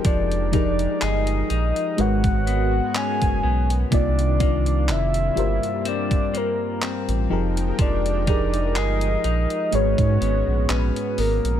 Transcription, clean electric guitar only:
X:1
M:4/4
L:1/8
Q:"Swing 16ths" 1/4=62
K:Flyd
V:1 name="Clean electric guitar"
F, _E _A E ^G,, B, ^C B, | C, _B,2 G,, C B, C F, | F, _E _A E ^G,, B, ^C B, |]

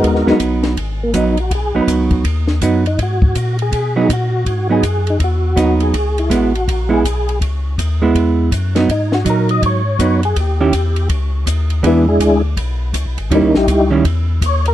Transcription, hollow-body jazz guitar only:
X:1
M:4/4
L:1/8
Q:"Swing" 1/4=163
K:G#m
V:1 name="Hollow-body jazz guitar"
z [F,B,D]3 z2 [F,B,D] z | z [F,B,D]3 z2 [F,B,D] z | z4 z [F,B,D] z2 | z [F,B,D] z4 [F,B,D]2 |
z2 [G,B,E] z2 [G,B,E] z2 | z3 [G,B,E]3 z [F,B,D] | z2 [F,D]3 z [F,B,D] z | z [D,CE=G] z6 |
[E,B,=DG] z6 z | [D,=G,CE] z2 [D,G,CE] z4 |]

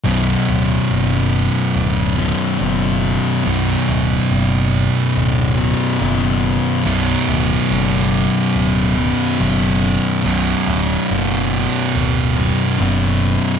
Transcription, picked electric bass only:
X:1
M:4/4
L:1/8
Q:1/4=71
K:Bm
V:1 name="Picked electric bass" clef=bass
B,,,, D,,, F,,,2 D,,,2 F,,,2 | B,,,, D,,, F,,,2 D,,,2 F,,,2 | B,,,, D,,, F,,,2 D,,,2 F,,,2 | B,,,, D,,, F,,,2 D,,,2 F,,,2 |]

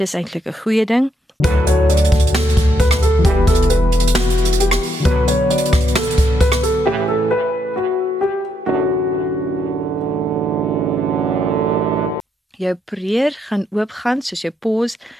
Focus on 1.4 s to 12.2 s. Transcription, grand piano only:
X:1
M:4/4
L:1/8
Q:1/4=133
K:D
V:1 name="Grand piano"
B c d2 A2 B A | G A B2 F2 G z | B c d2 A2 B A | G A B2 F2 G z |
F6 z2 | z8 |]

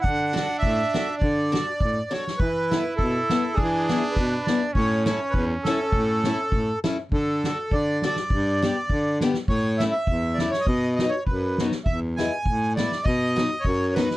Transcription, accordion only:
X:1
M:2/4
L:1/16
Q:"Swing" 1/4=102
K:A
V:1 name="Accordion"
f4 e4 | d6 c2 | B4 A4 | G4 B2 d2 |
c2 c2 B2 A2- | A6 z2 | [K:D] A4 d2 d2- | d6 z2 |
c2 e e3 d c | ^d2 d c B3 z | e2 ^g4 d2 | ^d4 c2 B2 |]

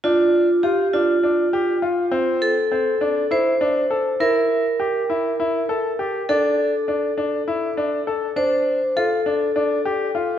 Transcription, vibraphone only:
X:1
M:7/8
L:1/8
Q:1/4=101
K:Dm
V:1 name="Vibraphone"
F2 G F4- | F A3 c3 | B6- B | A6 z |
c2 A4- A |]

